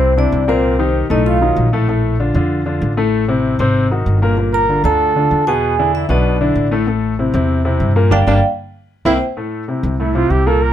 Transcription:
Already playing: upright bass C2, grand piano C3 C4 E4, muted trumpet C4, vibraphone C5
0.17 grand piano C3 C4 E4, muted trumpet D4, vibraphone D5
0.32 upright bass C2
0.47 grand piano A#2 A#3 A#4, muted trumpet C4, vibraphone C5
0.79 grand piano D#3 D#4 G4
1.10 upright bass B1, grand piano A2 A3 A4, muted trumpet D#4, vibraphone D#5
1.25 muted trumpet F4, vibraphone F5
1.41 grand piano D#3 F#3 D#4
1.56 upright bass A#1
1.73 grand piano A2 A3 A4
1.88 grand piano A2 A3 A4
2.20 grand piano D3 D4 F4
2.34 upright bass F2, grand piano D3 D4 F4
2.66 grand piano D3 D4 F4
2.82 upright bass A1
2.97 grand piano A2 A3 A4
3.28 grand piano C3 C4 E4
3.59 upright bass G#1, grand piano C3 C4 C5
3.91 grand piano D#3 D#4 F#4
4.06 upright bass G1
4.22 grand piano A#2 A#3 A#4
4.37 grand piano A#2 A#3 A#4
4.53 muted trumpet A#4, vibraphone A#5
4.69 grand piano D3 D4 F4
4.84 upright bass D2, grand piano D3 D4 F4, muted trumpet A4, vibraphone A5
5.16 grand piano D3 D4 F4
5.31 upright bass E2
5.47 grand piano B2 B3 B4, muted trumpet G#4, vibraphone G#5
5.79 grand piano D3 D4 E4
5.94 muted trumpet E4, vibraphone E5
6.09 upright bass B1, grand piano B2 B3 B4, muted trumpet D4, vibraphone D5
6.41 grand piano D3 D4 E4
6.55 upright bass A1
6.71 grand piano A2 A3 A4
6.87 grand piano A2 A3 A4
7.19 grand piano C3 C4 E4
7.34 upright bass E2, grand piano C3 C4 E4
7.65 grand piano C3 C4 E4
7.80 upright bass G2
7.96 grand piano A#2 A#3 A#4
8.11 upright bass G1, grand piano G3 A#3 D4, muted trumpet D4, vibraphone D5 F5 G5
8.27 upright bass G1, grand piano G3 A#3 D4, muted trumpet D4, vibraphone D5 F5 G5
9.05 upright bass C2, grand piano A#3 C4 E4, muted trumpet E4, vibraphone C5 E5 G5
9.37 grand piano A2 A3 A4
9.68 grand piano C3 C4 E4
9.83 upright bass C2
9.99 grand piano A2 A3 A4, muted trumpet E4
10.15 grand piano C3 C4 E4, muted trumpet F4
10.30 upright bass C2, muted trumpet G4
10.46 grand piano A#2 A#3 A#4, muted trumpet A4
10.63 muted trumpet A#4

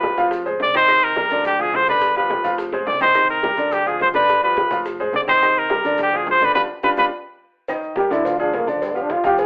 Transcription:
Already playing: fingered electric bass G1, grand piano F3 F4 G4, trumpet B4
0.03 high bongo, high conga, maracas
0.17 fingered electric bass F1, grand piano F3 F4 F5, high bongo, high conga, maracas
0.31 high bongo, high conga, maracas
0.46 grand piano G#3 G#4 C5, high conga, maracas
0.60 fingered electric bass C2, trumpet D5, high bongo, low bongo, high conga, maracas
0.74 grand piano D#3 D#4 D#5, trumpet C5, high bongo, high conga, maracas
0.88 grand piano D#3 D#4 D#5, high bongo, high conga, maracas
1.02 trumpet A#4, high bongo, high conga, maracas
1.16 grand piano G3 G4 A#4, high bongo, high conga, maracas
1.30 fingered electric bass D2, grand piano D3 D4 D5, high conga, maracas
1.45 trumpet G4, high bongo, high conga, low conga, maracas
1.59 grand piano F3 F4 G#4, trumpet G#4, high conga, low conga, maracas
1.73 fingered electric bass G1, trumpet C5, high bongo, low bongo, high conga, maracas
1.87 grand piano D3 D4 D5, trumpet B4, high bongo, high conga, maracas
2.01 high bongo, high conga, maracas
2.15 grand piano F3 F4 G4, trumpet B4, high bongo, high conga, maracas
2.30 high bongo, high conga, maracas
2.44 fingered electric bass F1, grand piano F3 F4 F5, high conga, maracas
2.58 high bongo, high conga, maracas
2.72 grand piano G#3 G#4 C5, high bongo, high conga, maracas
2.87 fingered electric bass C2, trumpet D5, low bongo, high conga, maracas
3.00 grand piano D#3 D#4 D#5, trumpet C5, low bongo, high conga, maracas
3.14 grand piano D#3 D#4 D#5, high bongo, high conga, maracas
3.29 trumpet A#4, high bongo, high conga, maracas
3.43 grand piano G3 G4 A#4, high bongo, high conga, maracas
3.57 fingered electric bass D2, grand piano D3 D4 D5, high conga, maracas
3.72 trumpet G4, high bongo, high conga, low conga, maracas
3.86 grand piano F3 F4 G#4, trumpet G#4, high conga, maracas
4.00 fingered electric bass G1, trumpet C5, high bongo, low bongo, high conga, maracas
4.14 grand piano D3 D4 D5, trumpet B4, high bongo, high conga, maracas
4.28 high bongo, high conga, maracas
4.43 grand piano F3 F4 G4, trumpet B4, high bongo, high conga, maracas
4.57 high bongo, high conga, maracas
4.71 fingered electric bass F1, grand piano F3 F4 F5, high bongo, high conga, maracas
4.86 high bongo, maracas
4.99 grand piano G#3 G#4 C5, high conga, maracas
5.13 fingered electric bass C2, trumpet D5, high bongo, low bongo, high conga, maracas
5.27 grand piano D#3 D#4 D#5, trumpet C5, high bongo, high conga, maracas
5.41 grand piano D#3 D#4 D#5, high bongo, high conga, maracas
5.55 trumpet A#4, high bongo, high conga, maracas
5.70 grand piano G3 G4 A#4, high bongo, high conga, maracas
5.84 fingered electric bass D2, grand piano D3 D4 D5, high bongo, high conga, maracas
5.97 high bongo, high conga, low conga, maracas
6.02 trumpet G4
6.12 grand piano F3 F4 G#4, high conga, low conga, maracas
6.17 trumpet G#4
6.26 fingered electric bass G1, high bongo, low bongo, high conga, maracas
6.31 trumpet C5
6.41 grand piano D3 D4 D5, trumpet B4, high bongo, high conga, maracas
6.55 fingered electric bass G1, grand piano D4 F4 G4, trumpet B4, low bongo, low conga, maracas
6.83 fingered electric bass G1, grand piano D4 F4 G4, trumpet B4, low bongo, low conga, maracas
6.97 fingered electric bass G1, grand piano D4 F4 G4, trumpet B4, low bongo, low conga, maracas
7.68 grand piano D#3 D#4 D#5, cowbell, high conga, maracas
7.83 high conga, maracas
7.96 grand piano G3 G4 A#4, trombone G4, cowbell, high conga, maracas
8.10 fingered electric bass D2, grand piano D3 D4 D5, trombone E4, cowbell, maracas
8.25 trombone F4, cowbell, high conga, low conga, maracas
8.39 grand piano F3 F4 G#4, trombone D4, high conga, maracas
8.53 fingered electric bass G1, trombone A#3, cowbell, high conga, maracas
8.67 grand piano D3 D4 D5, trombone F3, high conga, maracas
8.81 trombone G3, cowbell, high conga, maracas
8.93 grand piano F3 F4 G4, trombone B3, high conga, maracas
9.02 trombone D4
9.10 trombone F4, cowbell, high conga, maracas
9.24 fingered electric bass F1, grand piano F3 F4 F5, trombone G4, high conga, maracas
9.38 trombone G#4, cowbell, high conga, maracas

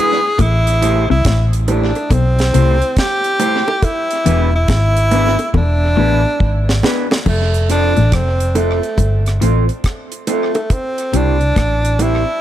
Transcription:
Already playing: clean electric guitar G#3 D4 E4 B4, tenor saxophone G#4
0.39 fingered electric bass A1, clean electric guitar A2, tenor saxophone E4, kick, closed hi-hat, high bongo
0.67 closed hi-hat
0.81 clean electric guitar A3 E4 G4 C5, closed hi-hat
1.10 fingered electric bass C2, clean electric guitar C3, tenor saxophone E4
1.25 fingered electric bass A1, clean electric guitar A2, kick, snare, closed hi-hat
1.53 closed hi-hat
1.68 clean electric guitar A3 E4 G4 C5, tenor saxophone D4, closed hi-hat, low bongo
1.95 closed hi-hat, high bongo
2.10 fingered electric bass B1, clean electric guitar B2, tenor saxophone C4, kick, closed hi-hat, high bongo
2.39 snare, closed hi-hat
2.54 fingered electric bass C2, clean electric guitar C3 A3 E4 G4 C5, closed hi-hat
2.82 closed hi-hat
2.97 tenor saxophone G4, kick, snare, closed hi-hat
3.24 closed hi-hat
3.40 clean electric guitar A3 E4 G4 C5, closed hi-hat, low bongo
3.68 high bongo
3.82 tenor saxophone E4, kick, closed hi-hat, high bongo
4.11 closed hi-hat
4.26 fingered electric bass E1, clean electric guitar E2 B3 D4 G#4 B4, closed hi-hat
4.56 tenor saxophone E4
4.68 fingered electric bass G#1, clean electric guitar G#2, kick, snare, closed hi-hat
4.97 closed hi-hat
5.11 clean electric guitar B3 D4 G#4 B4, closed hi-hat, low bongo
5.39 closed hi-hat, high bongo
5.54 fingered electric bass E1, clean electric guitar E2, tenor saxophone D4, kick, high bongo
5.97 fingered electric bass A1, clean electric guitar A2 B3 D4 G#4 B4
6.40 fingered electric bass G#1, clean electric guitar G#2, kick
6.69 snare
6.83 clean electric guitar B3 D4 G#4 B4, snare, low bongo
7.11 snare, high bongo
7.26 fingered electric bass F1, clean electric guitar F2, tenor saxophone A3, kick, crash, high bongo
7.54 closed hi-hat
7.69 clean electric guitar C4 F4 A4 C5, tenor saxophone D4, closed hi-hat
7.97 fingered electric bass A1, clean electric guitar A2, closed hi-hat
8.12 clean electric guitar F2, tenor saxophone C4, kick, cross-stick, closed hi-hat
8.40 closed hi-hat
8.55 tenor saxophone A3, clean electric guitar C4 F4 A4 C5, closed hi-hat, high bongo, low bongo
8.83 closed hi-hat
8.98 fingered electric bass G1, clean electric guitar G2, kick, closed hi-hat, high bongo
9.26 cross-stick, closed hi-hat
9.41 fingered electric bass A1, clean electric guitar A2 C4 F4 A4 C5, closed hi-hat
9.69 closed hi-hat
9.84 kick, cross-stick, closed hi-hat
10.12 closed hi-hat
10.27 tenor saxophone A3, clean electric guitar C4 F4 A4 C5, closed hi-hat, low bongo
10.55 closed hi-hat, high bongo
10.70 tenor saxophone C4, kick, closed hi-hat, high bongo
10.98 closed hi-hat
11.13 fingered electric bass C2, clean electric guitar C3 C4 E4 G4 C5, tenor saxophone D4, closed hi-hat
11.41 closed hi-hat
11.56 fingered electric bass A1, clean electric guitar A2, kick, cross-stick, closed hi-hat
11.85 closed hi-hat
11.99 clean electric guitar C4 E4 G4 C5, tenor saxophone E4, closed hi-hat, high bongo, low bongo

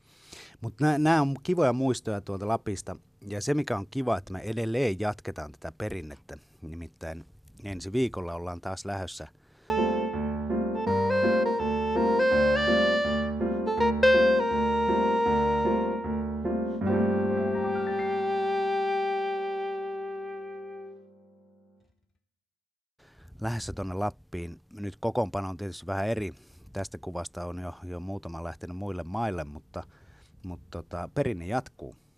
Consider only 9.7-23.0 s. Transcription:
Already playing: soprano saxophone A4
9.77 grand piano G3 A3 A#3 C4 F4
10.13 grand piano D2
10.50 grand piano G3 A3 A#3 C4 F4
10.74 soprano saxophone A4
10.86 grand piano G2, soprano saxophone A#4
11.10 soprano saxophone C5
11.22 grand piano G3 A3 A#3 C4 F4
11.46 soprano saxophone A#4
11.59 grand piano D2, soprano saxophone A4
11.95 grand piano G3 A3 A#3 C4 F4, soprano saxophone A#4
12.19 soprano saxophone C5
12.31 grand piano D2 D3
12.56 soprano saxophone D5
12.67 grand piano G3 A3 A#3 C4 F4
13.04 grand piano D2
13.40 grand piano G3 A3 A#3 C4 F4
13.67 soprano saxophone A4
13.77 grand piano D2, soprano saxophone A#4
14.03 soprano saxophone C5
14.13 grand piano G3 A3 A#3 C4 F4
14.40 soprano saxophone A#4
14.51 grand piano D2
14.88 grand piano G3 A3 A#3 C4 F4
15.26 grand piano D2 D3
15.64 grand piano G3 A3 A#3 C4 F4
16.04 grand piano D2
16.44 grand piano G3 A3 A#3 C4 F4
16.81 grand piano G2 G3
16.86 grand piano A#3 C4, soprano saxophone G4
16.91 grand piano A3 F4
17.30 grand piano C5
17.37 grand piano E5
17.45 grand piano G5
17.55 grand piano A#5
17.64 grand piano D6
17.75 grand piano F6
17.87 grand piano A6
17.99 grand piano C7

